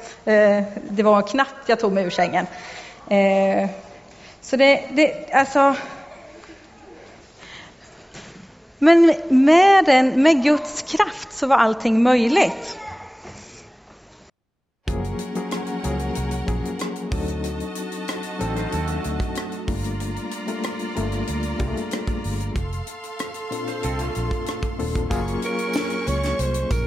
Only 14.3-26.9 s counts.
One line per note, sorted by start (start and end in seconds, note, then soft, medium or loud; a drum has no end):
14.87 15.13 F#1 medium
14.87 15.18 F3 medium
14.87 15.18 F#3 loud
14.87 15.18 A#3 medium
14.87 15.18 C#4 medium
14.87 17.08 C#4 medium
14.87 15.19 G#4 loud
14.87 17.08 A#4 medium
14.87 17.08 F#5 medium
14.87 kick medium
14.87 closed hi-hat medium
15.04 closed hi-hat soft
15.19 closed hi-hat medium
15.35 15.66 F3 medium
15.35 15.66 F#3 medium
15.35 15.66 A#3 medium
15.35 15.66 C#4 medium
15.35 15.67 G#4 medium
15.35 closed hi-hat soft
15.51 cross-stick medium
15.51 closed hi-hat medium
15.66 closed hi-hat soft
15.83 16.09 C#2 medium
15.83 16.25 F3 medium
15.83 16.24 F#3 medium
15.83 16.24 A#3 medium
15.83 16.24 C#4 medium
15.83 16.25 G#4 medium
15.83 closed hi-hat medium
15.99 closed hi-hat soft
16.15 16.41 C2 medium
16.15 closed hi-hat medium
16.31 closed hi-hat soft
16.47 16.61 A#1 medium
16.47 17.12 F3 medium
16.47 17.11 F#3 medium
16.47 17.12 A#3 medium
16.47 17.12 C#4 medium
16.47 17.12 G#4 medium
16.47 kick medium
16.47 closed hi-hat medium
16.65 closed hi-hat soft
16.79 cross-stick medium
16.79 closed hi-hat medium
16.96 closed hi-hat soft
17.12 17.61 D2 medium
17.12 18.14 F#3 medium
17.12 18.14 C4 medium
17.12 18.15 D4 medium
17.12 18.15 D#4 medium
17.12 19.64 F#4 medium
17.12 18.15 A4 medium
17.12 19.64 D#5 medium
17.12 19.64 A5 medium
17.12 kick medium
17.12 open hi-hat medium
17.28 closed hi-hat medium
17.44 closed hi-hat medium
17.60 closed hi-hat soft
17.75 closed hi-hat medium
17.92 closed hi-hat soft
18.08 cross-stick medium
18.08 closed hi-hat medium
18.23 closed hi-hat soft
18.39 18.65 A1 medium
18.39 19.20 F#3 medium
18.39 19.20 C4 medium
18.39 18.56 C4 soft
18.39 19.20 D4 medium
18.39 19.21 D#4 medium
18.39 18.56 A4 medium
18.39 19.21 A4 medium
18.39 closed hi-hat medium
18.56 18.72 D#4 medium
18.56 18.71 C5 medium
18.56 cross-stick soft
18.56 closed hi-hat soft
18.72 18.97 D#2 medium
18.72 18.88 C4 medium
18.72 18.87 A4 medium
18.72 closed hi-hat medium
18.87 19.64 A3 soft
18.87 19.64 F#4 medium
18.87 closed hi-hat soft
19.04 19.17 D2 medium
19.04 closed hi-hat medium
19.20 kick medium
19.20 closed hi-hat soft
19.35 cross-stick medium
19.35 closed hi-hat medium
19.52 closed hi-hat soft
19.67 20.17 G1 medium
19.67 20.32 G3 medium
19.67 20.32 A3 medium
19.67 20.32 A#3 medium
19.67 20.32 D4 medium
19.67 20.32 F4 medium
19.67 22.52 F4 medium
19.67 22.52 D5 medium
19.67 22.52 A#5 medium
19.67 kick medium
19.67 open hi-hat medium
19.84 closed hi-hat medium
20.00 closed hi-hat medium
20.16 closed hi-hat soft
20.31 closed hi-hat medium
20.47 20.77 G3 medium
20.47 20.78 A3 medium
20.47 20.78 A#3 medium
20.47 20.78 D4 medium
20.47 20.78 F4 medium
20.47 closed hi-hat soft
20.63 cross-stick loud
20.63 closed hi-hat medium
20.79 closed hi-hat soft
20.95 21.21 G1 medium
20.95 21.36 G3 medium
20.95 21.36 A3 medium
20.95 21.36 A#3 medium
20.95 21.36 D4 medium
20.95 21.36 F4 medium
20.95 closed hi-hat medium
21.12 cross-stick soft
21.12 closed hi-hat soft
21.27 21.53 D2 medium
21.27 closed hi-hat medium
21.43 closed hi-hat soft
21.59 21.72 C2 medium
21.59 22.40 G3 medium
21.59 22.40 A#3 medium
21.59 22.40 D4 medium
21.59 22.40 F4 medium
21.59 21.67 G#4 medium
21.59 kick medium
21.59 closed hi-hat medium
21.67 22.44 A3 medium
21.77 closed hi-hat soft
21.91 cross-stick medium
21.91 closed hi-hat medium
22.07 kick medium
22.07 closed hi-hat soft
22.24 22.49 G1 medium
22.24 open hi-hat medium
22.40 closed hi-hat soft
22.55 22.80 F1 medium
22.55 25.07 A4 medium
22.55 25.07 F5 medium
22.55 25.07 C6 medium
22.55 kick medium
22.55 closed hi-hat medium
22.72 closed hi-hat soft
22.87 closed hi-hat medium
23.03 closed hi-hat soft
23.19 cross-stick medium
23.19 closed hi-hat medium
23.34 closed hi-hat soft
23.51 24.31 A#2 medium
23.51 24.31 C4 medium
23.51 24.32 D4 medium
23.51 24.32 F4 medium
23.51 24.32 A4 medium
23.51 closed hi-hat medium
23.67 23.83 C5 medium
23.67 cross-stick soft
23.67 closed hi-hat soft
23.83 24.08 C2 medium
23.83 23.99 C4 medium
23.83 23.98 A4 medium
23.83 closed hi-hat medium
23.99 24.91 A3 soft
23.99 24.91 F4 medium
23.99 closed hi-hat soft
24.15 24.28 A#1 medium
24.15 closed hi-hat medium
24.31 kick medium
24.31 closed hi-hat soft
24.46 cross-stick medium
24.46 closed hi-hat medium
24.63 kick medium
24.63 closed hi-hat soft
24.78 25.04 D#1 medium
24.78 24.99 A#3 medium
24.78 24.99 C4 medium
24.78 24.99 D4 medium
24.78 24.99 F4 medium
24.78 24.99 A4 medium
24.78 open hi-hat medium
24.95 kick medium
24.95 closed hi-hat medium
25.10 25.36 F#1 loud
25.10 25.91 F#3 loud
25.10 25.91 A#3 loud
25.10 25.91 C#4 loud
25.10 26.86 C#4 loud
25.10 25.91 F4 loud
25.10 25.92 G#4 loud
25.10 26.86 C#6 loud
25.10 kick loud
25.10 closed hi-hat medium
25.10 tambourine medium
25.28 closed hi-hat soft
25.42 26.10 A#4 loud
25.42 closed hi-hat medium
25.42 tambourine soft
25.59 closed hi-hat soft
25.73 snare loud
25.73 tambourine medium
25.90 closed hi-hat medium
26.07 26.32 C#2 medium
26.07 26.42 C#5 loud
26.07 closed hi-hat medium
26.07 tambourine soft
26.23 snare soft
26.23 closed hi-hat soft
26.39 26.63 C2 medium
26.39 26.74 C5 loud
26.39 closed hi-hat medium
26.54 closed hi-hat medium
26.71 26.83 A#1 medium
26.71 26.86 A#4 loud
26.71 kick medium
26.71 closed hi-hat medium
26.71 tambourine medium